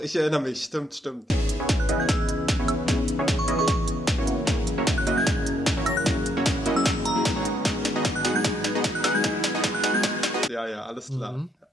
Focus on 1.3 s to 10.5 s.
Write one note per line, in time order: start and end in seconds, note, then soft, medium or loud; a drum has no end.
1.30 4.24 C#2 medium
1.30 7.41 C#3 medium
1.30 1.96 E3 medium
1.30 7.41 E3 medium
1.30 1.40 B3 medium
1.30 1.97 B3 medium
1.30 1.40 C#4 medium
1.30 1.97 C#4 medium
1.30 1.98 D#4 medium
1.30 1.40 E4 medium
1.30 1.40 G#4 medium
1.30 1.98 G#4 loud
1.30 4.24 B4 medium
1.30 1.40 C#5 medium
1.30 riser medium
1.49 closed hi-hat medium
1.60 1.87 B3 medium
1.60 1.87 C#4 medium
1.60 1.87 E4 medium
1.60 1.87 G#4 medium
1.60 1.87 C#5 medium
1.69 kick loud
1.69 snare soft
1.69 closed hi-hat medium
1.80 1.86 F#6 medium
1.89 2.57 B3 medium
1.89 2.57 C#4 medium
1.89 2.57 E4 medium
1.89 2.57 G#4 medium
1.89 2.57 D#5 medium
1.89 1.96 F#6 medium
1.89 closed hi-hat medium
1.98 2.85 E3 medium
1.98 2.86 B3 medium
1.98 2.86 C#4 medium
1.98 2.87 D#5 medium
1.98 2.07 G#6 medium
2.02 2.87 G#4 loud
2.09 2.24 E6 medium
2.09 kick medium
2.09 snare soft
2.09 closed hi-hat medium
2.29 closed hi-hat medium
2.48 kick medium
2.48 snare soft
2.48 closed hi-hat medium
2.59 2.86 B3 medium
2.59 2.86 C#4 medium
2.59 2.86 E4 medium
2.59 2.86 G#4 medium
2.59 2.86 C#5 medium
2.68 closed hi-hat medium
2.68 high woodblock medium
2.86 3.55 E3 medium
2.86 3.56 B3 medium
2.86 2.99 B3 medium
2.86 3.56 C#4 medium
2.86 2.99 C#4 medium
2.86 3.57 D#4 medium
2.86 2.99 E4 medium
2.86 2.99 G#4 medium
2.86 3.57 G#4 loud
2.86 2.99 C#5 medium
2.86 kick medium
2.86 snare soft
2.86 closed hi-hat medium
3.08 closed hi-hat medium
3.19 3.46 B3 medium
3.19 3.46 C#4 medium
3.19 3.46 E4 medium
3.19 3.46 G#4 medium
3.19 3.46 C#5 medium
3.28 kick loud
3.28 snare soft
3.28 closed hi-hat medium
3.39 3.53 C#6 medium
3.48 4.16 B3 medium
3.48 4.16 C#4 medium
3.48 4.16 E4 medium
3.48 4.16 G#4 medium
3.48 4.16 D#5 medium
3.48 closed hi-hat medium
3.57 4.25 E3 medium
3.57 4.26 B3 medium
3.57 4.26 C#4 medium
3.57 4.27 G#4 medium
3.57 4.27 D#5 medium
3.57 3.64 C#6 medium
3.68 3.75 C#6 medium
3.68 kick medium
3.68 snare medium
3.68 closed hi-hat medium
3.88 closed hi-hat medium
4.07 kick medium
4.07 snare medium
4.07 closed hi-hat medium
4.18 4.45 A#3 medium
4.18 4.45 C#4 medium
4.18 4.45 E4 medium
4.18 4.45 F#4 medium
4.18 4.45 C#5 medium
4.27 7.42 F#2 medium
4.27 7.42 A#4 medium
4.27 closed hi-hat medium
4.45 5.14 F#3 medium
4.45 5.14 A#3 medium
4.45 4.58 A#3 medium
4.45 5.15 C#4 medium
4.45 4.58 C#4 medium
4.45 4.58 E4 medium
4.45 5.15 E4 medium
4.45 4.58 F#4 medium
4.45 4.58 C#5 medium
4.45 kick loud
4.45 snare medium
4.45 closed hi-hat medium
4.49 5.16 G#4 loud
4.67 closed hi-hat medium
4.78 5.05 A#3 medium
4.78 5.05 C#4 medium
4.78 5.05 E4 medium
4.78 5.05 F#4 medium
4.78 5.05 C#5 medium
4.87 kick loud
4.87 snare medium
4.87 closed hi-hat medium
4.98 5.04 F#6 medium
5.07 5.75 A#3 medium
5.07 5.75 C#4 medium
5.07 5.75 E4 medium
5.07 5.75 F#4 medium
5.07 5.75 D#5 medium
5.07 5.14 F#6 medium
5.07 closed hi-hat medium
5.15 6.03 F#3 medium
5.15 6.03 A#3 medium
5.15 6.04 C#4 medium
5.15 6.04 E4 medium
5.15 5.25 G#6 medium
5.20 6.05 G#4 loud
5.27 kick loud
5.27 snare medium
5.27 closed hi-hat medium
5.46 closed hi-hat medium
5.66 kick medium
5.66 snare medium
5.66 closed hi-hat medium
5.77 6.04 A#3 medium
5.77 6.04 C#4 medium
5.77 6.04 E4 medium
5.77 6.04 F#4 medium
5.77 6.04 C#5 medium
5.86 5.95 A#6 medium
5.86 closed hi-hat medium
5.86 high woodblock medium
5.97 6.11 F#6 medium
6.04 6.73 F#3 medium
6.04 6.73 A#3 medium
6.04 6.17 A#3 medium
6.04 6.74 C#4 medium
6.04 6.17 C#4 medium
6.04 6.17 E4 medium
6.04 6.74 E4 medium
6.04 6.17 F#4 medium
6.04 6.75 G#4 loud
6.04 6.17 C#5 medium
6.04 kick medium
6.04 snare medium
6.04 closed hi-hat medium
6.26 closed hi-hat medium
6.37 6.64 A#3 medium
6.37 6.64 C#4 medium
6.37 6.64 E4 medium
6.37 6.64 F#4 medium
6.37 6.64 C#5 medium
6.46 kick loud
6.46 snare medium
6.46 closed hi-hat medium
6.66 7.34 A#3 medium
6.66 7.34 C#4 medium
6.66 7.34 E4 medium
6.66 7.34 F#4 medium
6.66 7.34 D#5 medium
6.66 closed hi-hat medium
6.76 7.14 F#3 medium
6.76 7.14 A#3 medium
6.76 7.14 C#4 medium
6.76 7.14 E4 medium
6.76 7.15 G#4 loud
6.76 6.90 E6 medium
6.86 kick medium
6.86 snare medium
6.86 closed hi-hat medium
7.05 7.49 A#5 medium
7.05 closed hi-hat medium
7.15 7.23 F#3 loud
7.15 7.23 A#3 medium
7.15 7.23 C#4 medium
7.15 7.23 E4 medium
7.15 7.24 G#4 loud
7.24 7.62 F#3 medium
7.24 7.63 G#3 medium
7.24 7.63 B3 medium
7.24 7.63 D#4 medium
7.24 kick medium
7.24 snare medium
7.24 closed hi-hat medium
7.36 7.63 B3 medium
7.36 7.63 D#4 medium
7.36 7.63 F#4 medium
7.36 7.63 G#4 medium
7.36 7.63 C#5 medium
7.45 10.48 G#2 medium
7.45 10.48 D#3 medium
7.45 10.48 F#4 medium
7.45 10.48 B4 medium
7.45 closed hi-hat medium
7.63 8.32 F#3 medium
7.63 8.32 G#3 medium
7.63 8.33 B3 medium
7.63 7.76 B3 medium
7.63 7.76 D#4 medium
7.63 8.33 D#4 medium
7.63 7.76 F#4 medium
7.63 7.76 G#4 medium
7.63 8.34 G#4 medium
7.63 7.76 D#5 medium
7.63 kick loud
7.63 snare medium
7.63 closed hi-hat medium
7.85 snare medium
7.85 closed hi-hat medium
7.96 8.23 B3 medium
7.96 8.23 D#4 medium
7.96 8.23 F#4 medium
7.96 8.23 G#4 medium
7.96 8.23 D#5 medium
8.05 kick loud
8.05 snare medium
8.05 closed hi-hat medium
8.16 8.21 F#6 medium
8.25 8.43 B3 medium
8.25 8.43 D#4 medium
8.25 8.43 F#4 medium
8.25 8.43 G#4 medium
8.25 8.43 F#5 medium
8.25 8.32 F#6 medium
8.25 snare medium
8.25 closed hi-hat medium
8.33 8.41 F#3 medium
8.33 8.42 G#3 medium
8.33 8.43 B3 medium
8.33 8.44 D#4 medium
8.33 8.43 G#6 medium
8.37 8.44 G#4 medium
8.43 9.11 F#3 medium
8.43 9.12 G#3 medium
8.43 9.12 B3 medium
8.43 8.55 B3 medium
8.43 8.55 D#4 medium
8.43 9.13 D#4 medium
8.43 8.55 F#4 medium
8.43 8.55 G#4 medium
8.43 9.13 G#4 medium
8.43 8.55 D#5 medium
8.43 kick loud
8.43 snare medium
8.43 closed hi-hat medium
8.64 snare medium
8.64 closed hi-hat medium
8.75 9.02 B3 medium
8.75 9.02 D#4 medium
8.75 9.02 F#4 medium
8.75 9.02 G#4 medium
8.75 9.02 D#5 medium
8.84 kick loud
8.84 snare medium
8.84 closed hi-hat medium
8.95 9.01 F#6 medium
9.04 9.23 B3 medium
9.04 9.23 D#4 medium
9.04 9.23 F#4 medium
9.04 9.23 G#4 medium
9.04 9.23 F#5 medium
9.04 9.11 F#6 medium
9.04 snare medium
9.04 closed hi-hat medium
9.04 high woodblock medium
9.13 9.21 F#3 medium
9.13 9.22 G#3 medium
9.13 9.23 B3 medium
9.13 9.23 D#4 medium
9.13 9.24 G#4 loud
9.13 9.22 G#6 medium
9.22 9.91 F#3 medium
9.22 9.91 G#3 medium
9.22 9.35 B3 medium
9.22 9.35 D#4 medium
9.22 9.92 D#4 medium
9.22 9.35 F#4 medium
9.22 9.35 G#4 medium
9.22 9.35 D#5 medium
9.22 kick loud
9.22 snare medium
9.22 closed hi-hat medium
9.26 9.93 G#4 medium
9.44 snare medium
9.44 closed hi-hat medium
9.55 9.81 B3 medium
9.55 9.81 D#4 medium
9.55 9.81 F#4 medium
9.55 9.81 G#4 medium
9.55 9.81 D#5 medium
9.64 kick loud
9.64 snare medium
9.64 closed hi-hat medium
9.74 9.80 F#6 medium
9.83 10.02 B3 medium
9.83 10.02 D#4 medium
9.83 10.02 F#4 medium
9.83 10.02 G#4 medium
9.83 10.02 F#5 medium
9.83 9.90 F#6 medium
9.83 snare medium
9.83 closed hi-hat medium
9.92 10.00 F#3 medium
9.92 10.01 G#3 medium
9.92 10.02 B3 medium
9.92 10.03 D#4 medium
9.92 10.03 G#4 loud
9.92 10.02 G#6 medium
10.02 10.48 F#3 medium
10.02 10.48 G#3 medium
10.02 10.48 B3 medium
10.02 10.14 B3 medium
10.02 10.14 D#4 medium
10.02 10.48 D#4 medium
10.02 10.14 F#4 medium
10.02 10.14 G#4 medium
10.02 10.14 D#5 medium
10.02 kick loud
10.02 snare medium
10.02 closed hi-hat medium
10.06 10.48 G#4 loud
10.23 snare medium
10.23 closed hi-hat medium
10.34 10.48 B3 medium
10.34 10.48 D#4 medium
10.34 10.48 F#4 medium
10.34 10.48 G#4 medium
10.34 10.48 D#5 medium
10.43 kick medium
10.43 snare medium
10.43 closed hi-hat medium